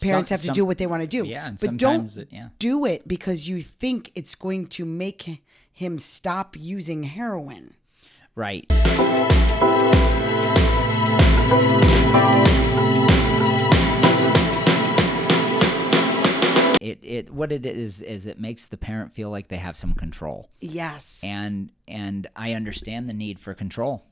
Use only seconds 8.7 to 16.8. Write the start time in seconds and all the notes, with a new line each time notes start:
Already playing: A3 C4 A4 B4 E5 G5, riser
8.85 cross-stick, snare, closed hi-hat
8.98 C4 E4 G4 B4
9.07 B5
9.17 closed hi-hat
9.30 kick, snare, closed hi-hat
9.48 closed hi-hat
9.61 C4 E4 G4 B4
9.80 closed hi-hat
9.93 kick, snare, closed hi-hat
10.11 closed hi-hat
10.43 closed hi-hat
10.56 kick, snare, closed hi-hat
11.06 closed hi-hat
11.19 kick, snare, closed hi-hat
11.37 cross-stick, closed hi-hat
11.51 C4 E4 G4 B4
11.69 closed hi-hat
11.82 kick, snare, closed hi-hat
11.88 snare
11.93 snare
12.01 closed hi-hat
12.14 C4 E4 G4 D5
12.32 closed hi-hat
12.45 kick, snare, closed hi-hat
12.64 closed hi-hat
12.77 cross-stick
12.95 closed hi-hat
13.09 kick, snare, closed hi-hat
13.40 cross-stick
13.59 closed hi-hat
13.72 kick, snare, closed hi-hat
13.90 closed hi-hat
14.03 C4 E4 G4 B4, snare
14.22 closed hi-hat
14.35 kick, snare, closed hi-hat
14.53 closed hi-hat
14.67 snare
14.85 closed hi-hat
14.98 kick, snare, closed hi-hat
15.23 closed hi-hat
15.30 snare
15.48 closed hi-hat
15.61 kick, snare, closed hi-hat
15.93 snare
16.11 closed hi-hat
16.25 kick, snare, closed hi-hat
16.42 snare, closed hi-hat
16.56 C4 E4 G4 B4, snare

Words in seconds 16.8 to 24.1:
It it what it is is it makes the parent feel like they have some control. Yes. and and I understand the need for control.